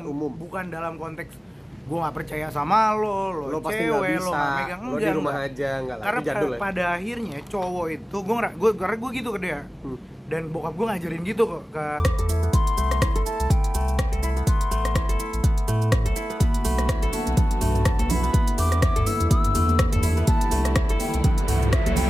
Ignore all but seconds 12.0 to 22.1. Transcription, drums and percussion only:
12.05 kick, cross-stick, closed hi-hat, shaker
12.19 closed hi-hat, shaker
12.29 shaker
12.43 shaker
12.53 kick, closed hi-hat, shaker
12.67 closed hi-hat, shaker
12.78 shaker
12.91 cross-stick, closed hi-hat, shaker
13.02 kick, cross-stick, closed hi-hat, shaker
13.16 closed hi-hat, shaker
13.26 shaker
13.40 closed hi-hat, shaker
13.50 kick, closed hi-hat, shaker
13.64 closed hi-hat, shaker
13.74 shaker
13.88 shaker
13.99 kick, cross-stick, closed hi-hat, shaker
14.13 closed hi-hat, shaker
14.23 shaker
14.37 shaker
14.47 kick, closed hi-hat, shaker
14.61 closed hi-hat, shaker
14.71 shaker
14.85 cross-stick, closed hi-hat, shaker
14.95 kick, cross-stick, closed hi-hat, shaker
15.09 closed hi-hat, shaker
15.20 shaker
15.33 closed hi-hat, shaker
15.44 kick, closed hi-hat, shaker
15.58 closed hi-hat, shaker
15.68 shaker
15.82 shaker
15.92 kick, cross-stick, closed hi-hat, shaker
16.06 closed hi-hat, shaker
16.16 shaker
16.30 shaker
16.40 kick, closed hi-hat, high conga, shaker
16.54 closed hi-hat, shaker
16.65 open hi-hat, shaker
16.78 cross-stick, closed hi-hat, shaker
16.89 kick, cross-stick, closed hi-hat, shaker
17.02 closed hi-hat, shaker
17.13 open hi-hat, high conga, shaker
17.27 closed hi-hat, shaker
17.37 kick, closed hi-hat, high conga, low conga, shaker
17.51 closed hi-hat, shaker
17.61 mid tom, open hi-hat, shaker
17.75 mid tom, shaker
17.85 kick, cross-stick, closed hi-hat, shaker
17.99 closed hi-hat, high conga, shaker
18.10 open hi-hat, high conga, low conga, shaker
18.24 shaker
18.34 kick, closed hi-hat, high conga, shaker
18.47 closed hi-hat, shaker
18.58 open hi-hat, shaker
18.72 cross-stick, closed hi-hat, shaker
18.82 kick, cross-stick, closed hi-hat, shaker
18.96 closed hi-hat, mid tom, shaker
19.07 open hi-hat, high conga, shaker
19.20 closed hi-hat, shaker
19.31 kick, closed hi-hat, high conga, shaker
19.44 closed hi-hat, mid tom, shaker
19.55 open hi-hat, high conga, shaker
19.69 high conga, shaker
19.79 kick, cross-stick, closed hi-hat, shaker
19.92 closed hi-hat, mid tom, high conga, shaker
20.03 open hi-hat, shaker
20.17 shaker
20.27 kick, closed hi-hat, high conga, shaker
20.41 closed hi-hat, shaker
20.51 open hi-hat, shaker
20.65 cross-stick, closed hi-hat, shaker
20.76 kick, cross-stick, closed hi-hat, shaker
20.89 closed hi-hat, shaker
21.00 open hi-hat, high conga, shaker
21.14 closed hi-hat, shaker
21.24 kick, closed hi-hat, high conga, low conga, shaker
21.38 closed hi-hat, shaker
21.48 mid tom, open hi-hat, shaker
21.62 mid tom, shaker
21.73 kick, cross-stick, closed hi-hat, shaker
21.86 closed hi-hat, high conga, shaker
21.96 open hi-hat, high conga, low conga, shaker

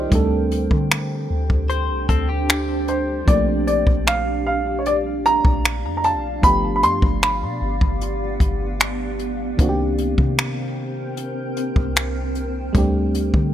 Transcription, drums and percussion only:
0.12 kick, closed hi-hat
0.51 closed hi-hat
0.71 kick
0.91 finger snap, closed hi-hat
1.50 kick
1.70 closed hi-hat
2.09 kick, closed hi-hat
2.49 finger snap, closed hi-hat
2.88 closed hi-hat
3.28 kick, closed hi-hat
3.67 closed hi-hat
3.87 kick
4.07 finger snap, closed hi-hat
4.86 closed hi-hat
5.25 closed hi-hat
5.45 kick
5.65 finger snap, closed hi-hat
6.04 closed hi-hat
6.43 kick, closed hi-hat
6.83 closed hi-hat
7.02 kick
7.22 finger snap, closed hi-hat
7.81 kick
8.01 closed hi-hat
8.40 kick, closed hi-hat
8.80 finger snap, closed hi-hat
9.19 closed hi-hat
9.59 kick, closed hi-hat
9.98 closed hi-hat
10.18 kick
10.38 finger snap, closed hi-hat
11.17 closed hi-hat
11.57 closed hi-hat
11.76 kick
11.96 finger snap, closed hi-hat
12.35 closed hi-hat
12.75 kick, closed hi-hat
13.14 closed hi-hat
13.34 kick

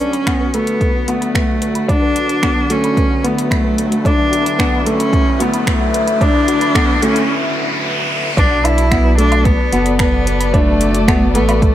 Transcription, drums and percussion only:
0.00 closed hi-hat
0.13 closed hi-hat
0.27 finger snap, kick, closed hi-hat
0.54 closed hi-hat
0.67 closed hi-hat
0.81 kick, closed hi-hat
1.08 closed hi-hat
1.22 closed hi-hat
1.35 finger snap, kick, closed hi-hat
1.62 closed hi-hat
1.75 closed hi-hat
1.89 kick, closed hi-hat
2.16 closed hi-hat
2.29 closed hi-hat
2.43 finger snap, kick, closed hi-hat
2.70 closed hi-hat
2.84 closed hi-hat
2.97 kick, closed hi-hat
3.25 closed hi-hat
3.38 closed hi-hat
3.51 finger snap, kick, closed hi-hat
3.78 closed hi-hat
3.92 closed hi-hat
4.05 kick, closed hi-hat
4.33 closed hi-hat
4.46 closed hi-hat
4.59 finger snap, kick, closed hi-hat
4.86 closed hi-hat
5.00 closed hi-hat
5.13 kick, closed hi-hat
5.40 closed hi-hat
5.54 closed hi-hat
5.67 finger snap, kick, closed hi-hat
5.94 closed hi-hat
6.08 closed hi-hat
6.21 kick, closed hi-hat
6.48 closed hi-hat
6.61 closed hi-hat
6.75 finger snap, kick, closed hi-hat
7.02 closed hi-hat
7.16 closed hi-hat
8.37 kick, closed hi-hat
8.65 closed hi-hat, low woodblock
8.78 closed hi-hat
8.91 finger snap, kick, closed hi-hat
9.19 closed hi-hat
9.32 closed hi-hat, low woodblock
9.45 kick, closed hi-hat
9.73 closed hi-hat
9.86 closed hi-hat
9.99 finger snap, kick, closed hi-hat
10.27 closed hi-hat
10.41 closed hi-hat
10.54 kick, closed hi-hat
10.81 closed hi-hat
10.95 closed hi-hat
11.08 finger snap, kick, closed hi-hat
11.35 closed hi-hat
11.49 closed hi-hat, low woodblock
11.62 kick, closed hi-hat

